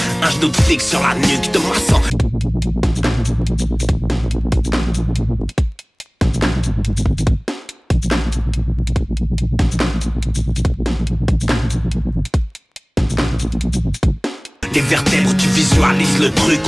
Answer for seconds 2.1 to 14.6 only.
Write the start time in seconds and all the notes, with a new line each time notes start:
Already playing: A#1
2.11 closed hi-hat
2.20 kick, closed hi-hat
2.41 closed hi-hat
2.62 closed hi-hat
2.83 A#1, kick, snare, open hi-hat
2.96 shaker
3.04 snare, clap, closed hi-hat
3.25 closed hi-hat, shaker
3.47 closed hi-hat
3.59 shaker
3.80 closed hi-hat, shaker
3.89 kick, closed hi-hat
4.10 snare, closed hi-hat
4.31 closed hi-hat
4.52 A#1, kick, open hi-hat
4.65 shaker
4.73 snare, clap, closed hi-hat
4.95 closed hi-hat, shaker
5.16 closed hi-hat
5.37 G#1
5.49 closed hi-hat
5.58 kick, closed hi-hat
5.79 closed hi-hat
6.00 closed hi-hat
6.21 A#1, kick, snare, open hi-hat
6.34 shaker
6.42 B1, snare, clap, closed hi-hat
6.63 G#1, closed hi-hat, shaker
6.85 closed hi-hat
6.97 closed hi-hat, shaker
7.06 kick
7.18 closed hi-hat, shaker
7.27 G#1, kick, closed hi-hat
7.48 snare, closed hi-hat
7.69 closed hi-hat
7.90 A#1, kick, open hi-hat
8.03 shaker
8.11 snare, clap, closed hi-hat
8.32 closed hi-hat, shaker
8.53 closed hi-hat
8.87 closed hi-hat
8.96 kick, closed hi-hat
9.17 closed hi-hat
9.38 closed hi-hat
9.59 A#1, kick, snare, open hi-hat
9.72 shaker
9.80 snare, clap, closed hi-hat
10.01 closed hi-hat, shaker
10.22 closed hi-hat
10.35 shaker
10.56 closed hi-hat, shaker
10.65 kick, closed hi-hat
10.86 snare, closed hi-hat
11.07 closed hi-hat
11.28 A#1, kick, open hi-hat
11.41 shaker
11.49 snare, clap, closed hi-hat
11.70 closed hi-hat, shaker
11.91 closed hi-hat
12.13 G#1
12.25 closed hi-hat
12.34 kick, closed hi-hat
12.55 closed hi-hat
12.76 closed hi-hat
12.97 A#1, kick, snare, open hi-hat
13.10 shaker
13.18 snare, clap, closed hi-hat
13.40 closed hi-hat, shaker
13.52 closed hi-hat
13.61 B1, closed hi-hat
13.73 closed hi-hat, shaker
13.82 G#1
13.94 closed hi-hat, shaker
14.03 G#1, kick, closed hi-hat
14.24 snare, closed hi-hat
14.45 closed hi-hat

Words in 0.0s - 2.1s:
Un genou de flic sur la nuque de maçon.